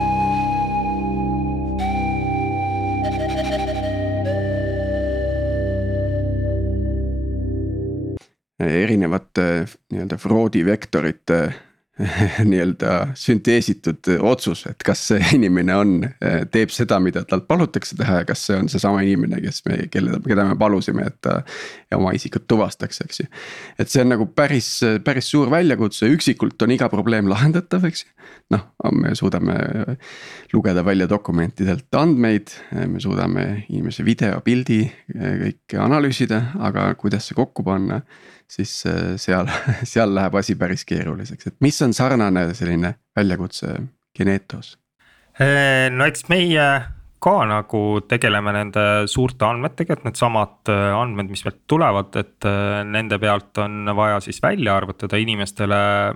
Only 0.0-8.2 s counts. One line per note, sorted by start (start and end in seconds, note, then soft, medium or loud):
0.00 8.17 C2 medium
0.00 8.17 G2 medium
0.00 1.53 G#5 medium
1.79 3.05 G5 medium
3.04 3.12 D#5 medium
3.11 3.20 G5 medium
3.19 3.30 D#5 medium
3.28 3.38 G5 medium
3.36 3.45 D#5 medium
3.44 3.53 G5 medium
3.51 3.60 D#5 medium
3.58 3.68 G5 medium
3.67 3.76 D#5 medium
3.74 3.84 G5 medium
3.82 4.24 D#5 medium
4.24 6.53 D5 medium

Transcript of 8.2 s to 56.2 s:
erinevate nii-öelda fraudi vektorite nii-öelda sünteesitud otsus, et kas see inimene on, teeb seda, mida talt palutakse teha ja kas see on seesama inimene, kes me, kelle, keda me palusime, et ta oma isikut tuvastaks, eks ju. et see on nagu päris, päris suur väljakutse, üksikult on iga probleem lahendatav, eks ju. noh, me suudame lugeda välja dokumentidelt andmeid, me suudame inimese video, pildi kõik analüüsida, aga kuidas see kokku panna siis äh, seal, seal läheb asi päris keeruliseks, et mis on sarnane selline väljakutse Genetos? Äh, no eks meie ka nagu tegeleme nende suurte andmetega, et needsamad äh, andmed, mis meilt tulevad, et nende pealt on vaja siis välja arvutada inimestele